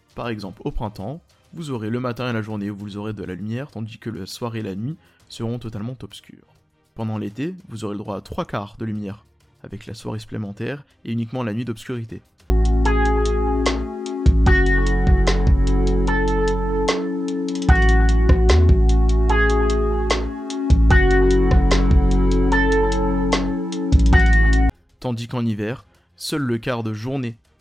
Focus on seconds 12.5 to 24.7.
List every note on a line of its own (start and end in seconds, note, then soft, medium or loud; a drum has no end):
12.50 13.82 A1 loud
12.50 14.43 A3 medium
12.50 17.65 C#4 medium
12.50 12.81 F#4 loud
12.50 14.43 F#4 medium
12.65 closed hi-hat medium
12.85 13.62 G#4 medium
12.85 closed hi-hat medium
13.05 closed hi-hat medium
13.25 closed hi-hat medium
13.66 snare loud
13.66 closed hi-hat medium
14.06 closed hi-hat medium
14.26 14.45 A1 loud
14.26 kick loud
14.26 closed hi-hat medium
14.46 15.04 F#1 loud
14.46 17.65 F#3 medium
14.46 17.65 E4 medium
14.46 16.03 F#4 loud
14.46 17.65 A4 medium
14.46 kick loud
14.46 closed hi-hat medium
14.66 closed hi-hat medium
14.87 closed hi-hat medium
15.07 15.46 F#1 loud
15.07 kick medium
15.27 snare loud
15.27 closed hi-hat medium
15.47 16.84 F#1 loud
15.47 kick loud
15.67 closed hi-hat medium
15.87 closed hi-hat medium
16.07 16.84 A4 medium
16.07 closed hi-hat medium
16.28 closed hi-hat medium
16.48 closed hi-hat medium
16.88 snare loud
16.88 closed hi-hat medium
17.28 closed hi-hat medium
17.48 closed hi-hat medium
17.55 closed hi-hat medium
17.62 closed hi-hat medium
17.69 18.27 A1 loud
17.69 20.88 A3 medium
17.69 24.70 C#4 medium
17.69 19.26 F#4 loud
17.69 20.87 F#4 medium
17.69 kick loud
17.69 closed hi-hat medium
17.75 closed hi-hat soft
17.82 closed hi-hat soft
17.89 closed hi-hat medium
18.09 closed hi-hat medium
18.29 18.51 A1 loud
18.29 kick loud
18.29 cross-stick medium
18.49 18.68 E2 loud
18.49 snare loud
18.49 closed hi-hat medium
18.69 20.26 A1 loud
18.69 kick loud
18.89 closed hi-hat medium
19.09 closed hi-hat medium
19.30 20.06 G#4 medium
19.30 closed hi-hat medium
19.50 closed hi-hat medium
19.70 closed hi-hat medium
20.10 snare loud
20.10 closed hi-hat medium
20.50 closed hi-hat medium
20.70 20.90 A1 loud
20.70 kick loud
20.70 closed hi-hat medium
20.90 21.49 F#1 loud
20.90 24.10 F#3 medium
20.90 24.10 E4 medium
20.90 22.48 F#4 loud
20.90 24.10 A4 medium
20.90 kick loud
20.90 closed hi-hat medium
21.11 closed hi-hat medium
21.31 closed hi-hat medium
21.51 21.90 F#1 loud
21.51 kick medium
21.51 cross-stick medium
21.71 snare loud
21.71 closed hi-hat medium
21.91 23.48 F#1 loud
21.91 kick loud
22.11 closed hi-hat medium
22.31 closed hi-hat medium
22.52 23.28 A4 medium
22.52 closed hi-hat medium
22.72 closed hi-hat medium
22.92 closed hi-hat medium
23.32 snare loud
23.32 closed hi-hat medium
23.72 closed hi-hat medium
23.92 24.12 A1 loud
23.92 kick loud
23.92 closed hi-hat medium
23.99 closed hi-hat medium
24.06 closed hi-hat medium
24.13 24.70 A1 loud
24.13 24.70 A3 medium
24.13 24.70 F#4 loud
24.13 24.70 F#4 medium
24.13 kick loud
24.13 closed hi-hat soft
24.19 closed hi-hat soft
24.26 closed hi-hat soft
24.33 closed hi-hat medium
24.53 closed hi-hat medium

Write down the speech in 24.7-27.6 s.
Tandis qu'en hiver, seul le quart de journée